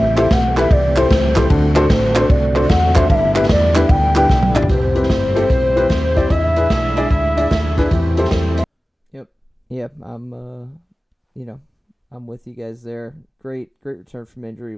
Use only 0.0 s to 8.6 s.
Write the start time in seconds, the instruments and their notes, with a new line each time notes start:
Already playing: fingered electric bass A1, grand piano A2, tonewheel organ E3 A3 C4 G4, shakuhachi E5
0.17 grand piano E4 G4 A4 C5, shakuhachi E5, clap, ride
0.31 fingered electric bass B1, shakuhachi F#5, kick, snare, ride
0.56 grand piano E4 G4 A4 B4, shakuhachi E5, clap, ride
0.70 fingered electric bass C2, shakuhachi D5, kick, ride
0.96 grand piano E4 G4 A4 C5, shakuhachi C5, clap, ride
1.10 fingered electric bass C#2, kick, snare, ride
1.36 grand piano E4 G4 A4 C5, kick, snare, clap, ride
1.50 fingered electric bass D2, tonewheel organ D3 A3 F#4, grand piano D3, kick, ride
1.75 grand piano D4 F#4 A4 C5, clap, ride
1.90 fingered electric bass A1, shakuhachi C5, kick, snare, ride
2.15 grand piano D4 F#4 A4 C5, clap, ride
2.30 fingered electric bass C2, shakuhachi D5, kick, ride
2.55 grand piano D4 F#4 A4 C5, clap, ride
2.69 fingered electric bass E2, shakuhachi F#5, kick, snare, ride
2.95 grand piano D4 F#4 A4 C5, shakuhachi E5, kick, clap, ride
3.10 fingered electric bass G1, grand piano G2, tonewheel organ G3 B3 E4, shakuhachi F5, kick, ride
3.14 shakuhachi E5
3.34 grand piano D4 E4 G4 B4, shakuhachi E5, clap, ride
3.43 snare
3.49 fingered electric bass E2, shakuhachi D5, kick, snare, ride
3.75 grand piano D4 E4 G4 B4, shakuhachi E5, clap, ride
3.89 fingered electric bass D2, shakuhachi G5, kick, ride
4.15 grand piano D4 E4 G4 B4, shakuhachi G5, clap, ride
4.30 fingered electric bass B1, kick, snare
4.43 high tom
4.55 grand piano D4 E4 G4 D5, clap, mid tom
4.62 floor tom
4.69 fingered electric bass C2, grand piano C3, string section G3 C4 E4, tonewheel organ C4 E4 G4, shakuhachi B4, alto saxophone C5, kick, closed hi-hat
4.80 shakuhachi C5
4.95 grand piano C4 E4 G4 B4, closed hi-hat
5.03 snare
5.10 fingered electric bass G1, kick, snare, closed hi-hat
5.35 grand piano C4 E4 G4 A4, closed hi-hat
5.50 fingered electric bass B1, kick, closed hi-hat
5.76 grand piano C4 E4 G4 B4, closed hi-hat
5.90 fingered electric bass D#2, kick, snare, closed hi-hat
6.16 grand piano C4 E4 G4 D5, kick, snare, closed hi-hat
6.30 fingered electric bass E2, grand piano E3, string section G#3 D4, tonewheel organ D4 G#4, shakuhachi D#5, alto saxophone E5, kick, closed hi-hat
6.43 shakuhachi E5
6.56 grand piano D4 E4 G#4 B4, closed hi-hat
6.70 fingered electric bass B1, kick, snare, closed hi-hat
6.96 grand piano D4 E4 G#4 D5, closed hi-hat
7.11 fingered electric bass D2, alto saxophone E5, shakuhachi E5, kick, closed hi-hat
7.36 grand piano D4 E4 G#4 D5, closed hi-hat
7.51 fingered electric bass D#2, kick, snare, closed hi-hat
7.77 grand piano D4 E4 G#4 B4, kick, snare, closed hi-hat
7.91 fingered electric bass E2, grand piano E3, string section G3 A3 C4, tonewheel organ A3 C4 G4, kick, closed hi-hat
8.17 grand piano E4 G4 A4 C5, closed hi-hat
8.25 snare
8.31 fingered electric bass E2, grand piano A4 C5, kick, snare, closed hi-hat
8.57 grand piano C5 E5, closed hi-hat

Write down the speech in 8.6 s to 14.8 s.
Yep, Yep. I'm uh you know, I'm with you guys there. Great great return from injury.